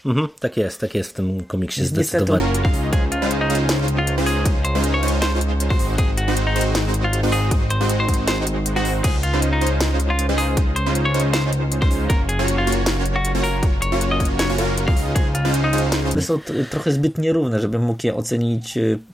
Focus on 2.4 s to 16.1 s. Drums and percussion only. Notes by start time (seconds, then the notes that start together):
2.54 closed hi-hat
2.65 kick
2.74 open hi-hat
2.93 kick, closed hi-hat
3.12 closed hi-hat
3.31 closed hi-hat
3.50 closed hi-hat
3.55 closed hi-hat
3.69 snare, closed hi-hat
3.88 closed hi-hat
4.07 closed hi-hat
4.26 open hi-hat
4.45 kick, closed hi-hat
4.65 closed hi-hat
4.84 closed hi-hat
5.03 closed hi-hat
5.08 closed hi-hat
5.22 snare, closed hi-hat
5.41 closed hi-hat
5.60 closed hi-hat
5.70 kick
5.79 open hi-hat
5.98 kick, closed hi-hat
6.17 closed hi-hat
6.37 closed hi-hat
6.56 closed hi-hat
6.61 closed hi-hat
6.75 snare, closed hi-hat
6.94 closed hi-hat
7.13 closed hi-hat
7.32 open hi-hat
7.51 kick, closed hi-hat
7.70 closed hi-hat
7.89 closed hi-hat
8.09 kick, closed hi-hat
8.14 closed hi-hat
8.28 snare, closed hi-hat
8.47 closed hi-hat
8.66 closed hi-hat
8.85 open hi-hat
9.04 kick, closed hi-hat, crash
9.23 closed hi-hat
9.42 closed hi-hat
9.61 closed hi-hat
9.67 closed hi-hat
9.81 snare, closed hi-hat
10.00 closed hi-hat
10.19 closed hi-hat
10.38 open hi-hat
10.57 kick, closed hi-hat
10.76 closed hi-hat
10.95 closed hi-hat
11.14 closed hi-hat
11.20 closed hi-hat
11.34 snare, closed hi-hat
11.53 closed hi-hat
11.72 closed hi-hat
11.82 kick
11.91 open hi-hat
12.10 kick, closed hi-hat
12.29 closed hi-hat
12.48 closed hi-hat
12.67 closed hi-hat
12.72 closed hi-hat
12.86 snare, closed hi-hat
13.05 closed hi-hat
13.25 closed hi-hat
13.44 open hi-hat
13.63 kick, closed hi-hat
13.82 closed hi-hat
14.01 closed hi-hat
14.20 kick, closed hi-hat
14.25 closed hi-hat
14.39 snare, closed hi-hat
14.58 closed hi-hat
14.77 closed hi-hat
14.88 kick
14.97 open hi-hat
15.16 kick, closed hi-hat
15.35 closed hi-hat
15.54 closed hi-hat
15.73 closed hi-hat
15.78 closed hi-hat
15.92 snare, closed hi-hat
16.11 closed hi-hat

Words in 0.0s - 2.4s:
Mhm, tak jest, tak jest w tym komiksie Niestety zdecydowanie.